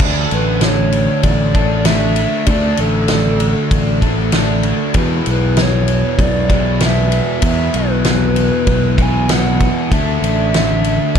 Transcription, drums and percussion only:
0.00 kick, crash
0.31 ride
0.61 snare, ride
0.92 ride
1.23 kick, ride
1.55 kick, ride
1.85 snare, ride
2.16 ride
2.46 kick, ride
2.77 ride
3.08 snare, ride
3.40 ride
3.71 kick, ride
4.02 kick, ride
4.32 snare, ride
4.63 ride
4.94 kick, ride
5.26 ride
5.57 snare, ride
5.88 ride
6.19 kick, ride
6.50 kick, ride
6.80 snare, ride
7.12 ride
7.42 kick, ride
7.74 ride
8.05 snare, ride
8.36 ride
8.67 kick, ride
8.98 kick, ride
9.29 snare, ride
9.60 kick, ride
9.92 kick, ride
10.24 ride
10.54 snare, ride
10.84 ride

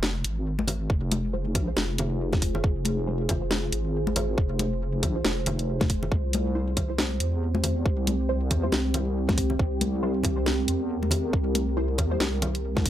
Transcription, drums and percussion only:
0.03 snare, high conga
0.24 closed hi-hat
0.59 high conga
0.68 open hi-hat, low conga
0.90 kick
1.12 closed hi-hat, high conga
1.55 kick, closed hi-hat, low conga
1.77 snare, high conga
1.98 closed hi-hat, low conga
2.33 kick, snare, high conga
2.42 kick, open hi-hat
2.55 low conga
2.64 kick
2.85 closed hi-hat, high conga
3.29 kick, closed hi-hat, low conga
3.51 snare, high conga
3.72 closed hi-hat
4.07 high conga
4.16 open hi-hat, low conga
4.38 kick
4.59 closed hi-hat, high conga
5.03 kick, closed hi-hat, low conga
5.25 snare, high conga
5.46 closed hi-hat, low conga
5.59 closed hi-hat
5.81 kick, snare, high conga
5.90 kick, open hi-hat
6.03 low conga
6.12 kick
6.33 closed hi-hat, high conga
6.77 kick, closed hi-hat, low conga
6.98 snare, high conga
7.20 closed hi-hat
7.55 high conga
7.63 open hi-hat, low conga
7.86 kick
8.07 closed hi-hat, high conga
8.51 kick, closed hi-hat, low conga
8.72 snare, high conga
8.94 closed hi-hat, low conga
9.29 kick, snare, high conga
9.38 kick, open hi-hat
9.50 low conga
9.59 kick
9.81 closed hi-hat, high conga
10.23 kick, closed hi-hat, low conga
10.46 snare, high conga
10.68 closed hi-hat
11.03 high conga
11.11 open hi-hat, low conga
11.33 kick
11.55 closed hi-hat, high conga
11.98 kick, closed hi-hat, low conga
12.20 snare, high conga
12.42 closed hi-hat, low conga
12.55 closed hi-hat
12.77 kick, snare, high conga
12.86 kick, open hi-hat

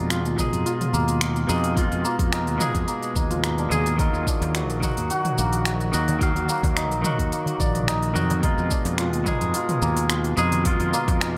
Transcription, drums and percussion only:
0.10 finger snap, open hi-hat, shaker
0.25 open hi-hat, shaker
0.38 kick, mid tom, shaker
0.53 open hi-hat, shaker
0.66 open hi-hat, shaker
0.81 mid tom, open hi-hat, shaker
0.94 shaker
1.08 open hi-hat, shaker
1.21 finger snap, open hi-hat, shaker
1.36 open hi-hat, shaker
1.49 shaker
1.64 open hi-hat, shaker
1.77 kick, open hi-hat, shaker
1.92 open hi-hat, shaker
2.05 shaker
2.19 kick, open hi-hat, shaker
2.33 finger snap, open hi-hat, shaker
2.47 open hi-hat, shaker
2.60 mid tom, shaker
2.75 kick, open hi-hat, shaker
2.88 open hi-hat, shaker
3.03 open hi-hat, shaker
3.15 kick, shaker
3.31 mid tom, open hi-hat, shaker
3.44 finger snap, open hi-hat, shaker
3.58 open hi-hat, shaker
3.71 mid tom, shaker
3.86 open hi-hat, shaker
3.99 kick, open hi-hat, darbuka ka, shaker
4.14 shaker
4.27 kick, darbuka tek, shaker
4.42 open hi-hat, darbuka ka, darbuka tek, shaker
4.55 finger snap, open hi-hat, darbuka tek, shaker
4.70 open hi-hat, shaker
4.82 kick, mid tom, shaker
4.97 open hi-hat, shaker
5.10 open hi-hat, shaker
5.25 mid tom, open hi-hat, darbuka tek, shaker
5.38 shaker
5.53 open hi-hat, shaker
5.65 finger snap, open hi-hat, shaker
5.80 open hi-hat, shaker
5.93 shaker
6.08 open hi-hat, darbuka dum, shaker
6.21 kick, open hi-hat, darbuka ka, shaker
6.35 open hi-hat, darbuka dum, shaker
6.48 darbuka tek, shaker
6.63 kick, open hi-hat, darbuka ka, darbuka tek, shaker
6.77 finger snap, open hi-hat, darbuka tek, shaker
6.91 open hi-hat, shaker
7.04 mid tom, shaker
7.19 kick, open hi-hat, shaker
7.32 open hi-hat, shaker
7.46 open hi-hat, darbuka dum, shaker
7.60 kick, shaker
7.75 mid tom, open hi-hat, shaker
7.88 finger snap, open hi-hat, shaker
8.03 open hi-hat, shaker
8.15 mid tom, darbuka ka, shaker
8.30 open hi-hat, darbuka tek, darbuka dum, shaker
8.43 kick, open hi-hat, darbuka ka, shaker
8.58 shaker
8.71 kick, darbuka tek, shaker
8.85 open hi-hat, darbuka ka, darbuka tek, shaker
8.98 finger snap, open hi-hat, darbuka tek, shaker
9.13 open hi-hat, shaker
9.26 kick, mid tom, shaker
9.41 open hi-hat, shaker
9.54 open hi-hat, shaker
9.69 mid tom, open hi-hat, darbuka tek, shaker
9.82 shaker
9.97 open hi-hat, shaker
10.10 finger snap, open hi-hat, shaker
10.24 open hi-hat, shaker
10.37 shaker
10.52 open hi-hat, darbuka dum, shaker
10.65 kick, open hi-hat, darbuka ka, shaker
10.80 open hi-hat, darbuka dum, shaker
10.94 darbuka tek, shaker
11.08 kick, open hi-hat, darbuka ka, darbuka tek, shaker
11.20 finger snap, open hi-hat, darbuka tek, shaker

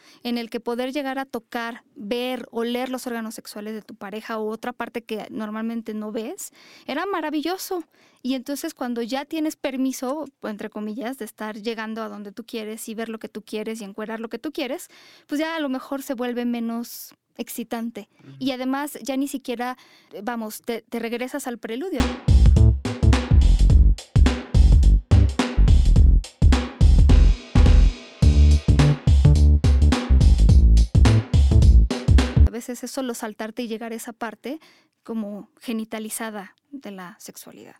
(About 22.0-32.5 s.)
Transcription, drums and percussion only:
22.00 snare, clap, closed hi-hat
22.28 kick, open hi-hat
22.46 kick, closed hi-hat
22.56 kick, closed hi-hat
22.85 snare, closed hi-hat
23.03 kick, closed hi-hat
23.13 snare, clap, closed hi-hat
23.31 kick
23.41 open hi-hat
23.59 closed hi-hat
23.70 kick, closed hi-hat
23.98 closed hi-hat
24.16 kick, closed hi-hat
24.26 snare, clap, closed hi-hat
24.54 kick, open hi-hat
24.72 kick, closed hi-hat
24.83 closed hi-hat
25.11 kick, snare, closed hi-hat
25.29 closed hi-hat
25.39 snare, clap, closed hi-hat
25.68 kick, open hi-hat
25.85 closed hi-hat
25.96 kick, closed hi-hat
26.24 closed hi-hat
26.42 kick, closed hi-hat
26.52 snare, clap, closed hi-hat
26.81 kick, open hi-hat
26.99 kick, closed hi-hat
27.09 kick, snare, crash
27.55 kick, snare
27.66 kick, snare, crash
28.22 kick, closed hi-hat, crash, tambourine
28.51 closed hi-hat, tambourine
28.68 kick, closed hi-hat
28.79 snare, clap, closed hi-hat, tambourine
29.07 kick, open hi-hat
29.25 kick, closed hi-hat
29.35 closed hi-hat, tambourine
29.64 kick, snare, closed hi-hat, tambourine
29.82 closed hi-hat
29.92 snare, clap, closed hi-hat, tambourine
30.21 kick, open hi-hat, tambourine
30.38 closed hi-hat
30.49 kick, closed hi-hat, tambourine
30.77 closed hi-hat, tambourine
30.95 kick, closed hi-hat
31.05 snare, clap, closed hi-hat, tambourine
31.34 kick, open hi-hat
31.51 kick, closed hi-hat
31.62 kick, closed hi-hat, tambourine
31.90 snare, closed hi-hat, tambourine
32.08 kick, closed hi-hat
32.18 snare, clap, closed hi-hat, tambourine
32.37 kick

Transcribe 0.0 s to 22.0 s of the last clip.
en el que poder llegar a tocar, ver, oler los órganos sexuales de tu pareja o otra parte que normalmente no ves, era maravilloso. Y entonces cuando ya tienes permiso, entre comillas, de estar llegando a donde tú quieres y ver lo que tú quieres y encuerar lo que tú quieres, pues ya a lo mejor se vuelve menos excitante. Y además ya ni siquiera, eh, vamos, te, regresas al preludio.